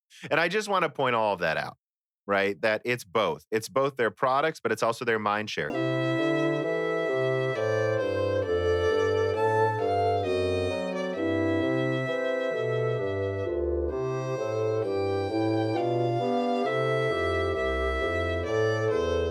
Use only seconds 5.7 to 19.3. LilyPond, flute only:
\new Staff \with { instrumentName = "Flute" } { \time 3/4 \key c \major \tempo 4 = 66 e'4 a'8 g'8 c''4 | a'2 fis'8 r8 | e'4 c''8 a'8 g'8 f'8 | g'8 a'8 g'8 e'8 f'8 g'8 |
a'8 g'4. a'4 | }